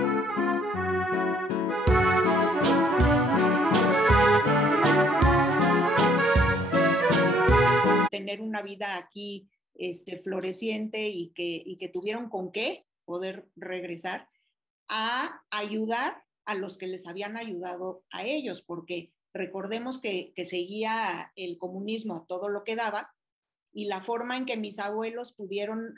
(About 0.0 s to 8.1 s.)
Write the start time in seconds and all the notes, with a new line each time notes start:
0.00 G#3 B3 C#4 F4 A4
0.28 G#4
0.36 G#3 B3 C#4 F4
0.61 G#4
0.74 F#2 F#4
1.12 F#3 A3 C#4 E4
1.50 F#3 A3 C#4 E4
1.68 G#4 B4
1.87 F#2 F#4 A4, kick, ride
2.24 F#3 A3 C#4 E4 G#4, ride
2.53 D4 F#4
2.61 F#3 A3 C#4 E4, snare, ride
2.66 C#4
2.89 D4 F#4
2.98 B2 B3 D4, kick, ride
3.26 C#4 E4
3.34 F#3 A3 B3 D4 F#4
3.38 ride
3.62 E4 G#4
3.71 F#3 A3 B3 D4 F#4, snare, ride
3.90 A4 C#5, ride
4.06 G#2 G#4 B4, kick, ride
4.44 D3 G#3 B3 D4 A4, ride
4.71 E4 G#4
4.76 E4
4.82 D3 G#3 B3 D4 F#4, snare, ride
5.10 E4 G#4
5.19 C#3 C#4 F4, kick, ride
5.23 C#4
5.47 D4 F#4
5.57 F3 G#3 B3 C#4 F4 G#4, ride
5.85 A4 C#5
5.95 F3 G#3 G#4 B4, snare, ride
5.99 B3 C#4
6.17 A#4 C#5, ride
6.36 F#2, kick, ride
6.71 E3 F#3 A#3 C#4 C#5 E5, ride
7.00 B4 D5
7.10 E3 F#3 A#3 C#4 A#4 C#5, snare, ride
7.26 F#4 A#4
7.32 F#4
7.48 B2 G#4 B4, kick, ride
7.84 F#3 G#3 B3 D#4 G#4 B4, ride